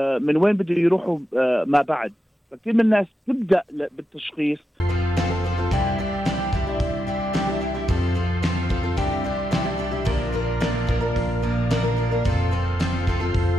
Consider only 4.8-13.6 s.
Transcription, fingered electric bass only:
4.80 5.67 F1 medium
5.71 6.76 C2 medium
6.80 7.85 C2 medium
7.89 8.94 F2 medium
8.97 10.03 C2 medium
10.07 11.12 A#1 medium
11.16 12.21 A#1 medium
12.25 13.30 F1 medium
13.35 13.59 F1 medium

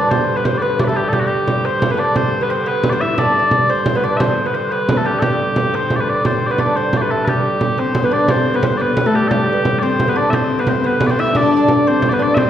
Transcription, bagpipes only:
0.00 0.11 D5 medium
0.11 0.36 C5 medium
0.36 0.45 B4 medium
0.45 0.58 C5 medium
0.58 0.80 B4 medium
0.58 0.62 D5 medium
0.80 0.84 D5 soft
0.84 0.96 A4 medium
0.84 0.88 B4 soft
0.96 1.08 G4 medium
1.08 1.13 A4 medium
1.13 1.20 G4 medium
1.20 1.27 F#4 medium
1.27 1.65 G4 medium
1.65 1.91 C5 medium
1.91 1.95 B4 medium
1.91 1.99 B4 medium
1.99 2.17 D5 medium
2.17 2.42 C5 loud
2.42 2.50 B4 medium
2.50 2.68 C5 medium
2.68 2.90 B4 loud
2.90 3.01 C5 medium
2.90 2.93 D5 medium
3.01 3.18 E5 loud
3.18 3.70 D5 medium
3.70 3.96 C5 medium
3.96 4.04 B4 medium
4.04 4.17 D5 medium
4.17 4.46 C5 medium
4.17 4.20 E5 medium
4.46 4.54 B4 medium
4.54 4.71 C5 medium
4.71 4.98 B4 loud
4.98 5.06 A4 medium
5.06 5.19 G4 medium
5.19 5.75 G4 medium
5.19 5.22 A4 medium
5.75 5.96 C5 medium
5.96 6.09 B4 medium
5.96 6.00 D5 medium
6.09 6.27 D5 medium
6.27 6.47 C5 medium
6.47 6.51 D5 medium
6.51 6.59 B4 medium
6.59 6.76 D5 medium
6.76 6.97 C5 medium
6.97 7.02 D5 medium
7.01 7.11 B4 medium
7.11 7.25 A4 medium
7.25 7.79 G4 medium
7.25 7.29 B4 medium
7.79 8.05 C5 medium
8.05 8.13 B4 medium
8.13 8.31 D5 medium
8.31 8.55 C5 medium
8.55 8.64 B4 medium
8.64 8.78 C5 medium
8.78 9.07 B4 medium
8.78 8.81 D5 medium
9.07 9.15 A4 medium
9.15 9.28 G4 medium
9.28 9.79 G4 medium
9.28 9.31 A4 medium
9.79 10.09 C5 loud
9.79 9.83 D5 loud
10.09 10.17 B4 medium
10.17 10.30 D5 medium
10.30 10.34 E5 loud
10.34 10.60 C5 loud
10.60 10.68 B4 medium
10.68 10.86 C5 medium
10.86 11.07 B4 loud
11.07 11.11 D5 loud
11.11 11.20 C5 loud
11.20 11.36 E5 loud
11.36 11.88 D5 loud
11.88 12.09 C5 loud
12.09 12.23 B4 medium
12.09 12.13 D5 medium
12.23 12.34 D5 loud
12.34 12.50 C5 loud
12.34 12.38 E5 loud

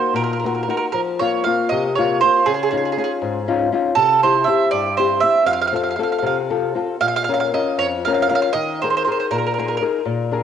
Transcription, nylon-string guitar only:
0.00 0.33 A#3 soft
0.00 0.33 D#4 soft
0.00 0.33 F#4 soft
0.14 0.65 A#2 medium
0.44 0.67 A#3 soft
0.44 0.67 D#4 soft
0.44 0.68 F#4 medium
0.68 0.88 A#3 soft
0.68 0.88 D#4 soft
0.68 0.88 F#4 medium
0.94 1.44 F3 medium
1.20 1.45 A#3 soft
1.20 1.45 C4 soft
1.20 1.45 F4 soft
1.46 1.87 A#3 medium
1.46 1.87 C4 soft
1.46 1.87 F4 medium
1.71 2.21 C3 medium
1.98 2.21 A#3 medium
1.98 2.22 C4 soft
1.98 2.22 F4 medium
2.22 2.41 A#3 medium
2.22 2.42 C4 soft
2.22 2.42 F4 soft
2.47 2.96 C#3 medium
2.72 2.96 C#4 soft
2.72 2.96 D#4 soft
2.72 2.97 F4 medium
2.97 3.38 C#4 soft
2.97 3.38 D#4 soft
2.97 3.39 F4 soft
3.22 3.71 G#2 medium
3.48 3.71 C#4 medium
3.48 3.71 D#4 medium
3.48 3.72 F4 medium
3.72 3.92 C#4 soft
3.72 3.92 D#4 soft
3.72 3.92 F4 medium
3.96 4.46 C3 medium
4.23 4.46 C4 medium
4.23 4.47 E4 soft
4.23 4.47 G4 medium
4.47 4.88 C4 soft
4.47 4.89 E4 soft
4.47 4.89 G4 soft
4.72 5.22 G2 medium
4.98 5.21 C4 medium
4.98 5.22 E4 soft
4.98 5.22 G4 medium
5.23 5.42 C4 soft
5.23 5.43 E4 soft
5.23 5.43 G4 soft
5.46 5.97 F2 medium
5.72 5.97 C4 soft
5.72 5.97 F4 soft
5.72 5.98 A4 medium
5.98 6.40 C4 soft
5.98 6.40 F4 soft
5.98 6.41 A4 medium
6.22 6.73 C3 medium
6.50 6.74 C4 soft
6.50 6.74 F4 soft
6.50 6.75 A4 medium
6.75 6.95 C4 soft
6.75 6.95 F4 soft
6.75 6.96 A4 soft
7.01 7.51 A#2 medium
7.29 7.53 C#4 soft
7.29 7.53 F4 soft
7.29 7.53 A#4 soft
7.54 7.95 C#4 soft
7.54 7.96 F4 soft
7.54 7.95 A#4 soft
7.78 8.28 F2 medium
8.07 8.29 C#4 medium
8.07 8.29 F4 soft
8.07 8.30 A#4 medium
8.30 8.50 C#4 soft
8.30 8.49 F4 soft
8.30 8.50 A#4 medium
8.54 9.04 D#3 medium
8.83 9.05 D#4 soft
8.83 9.06 G#4 soft
8.83 9.06 A#4 medium
9.06 9.47 D#4 soft
9.06 9.47 G#4 soft
9.06 9.47 A#4 medium
9.31 9.79 A#2 medium
9.58 9.80 D#4 soft
9.58 9.81 G#4 medium
9.58 9.81 A#4 medium
9.81 10.00 D#4 soft
9.81 10.00 G#4 soft
9.81 10.00 A#4 medium
10.05 10.43 A#2 medium
10.31 10.43 D4 medium
10.31 10.43 G#4 soft
10.31 10.43 A#4 medium

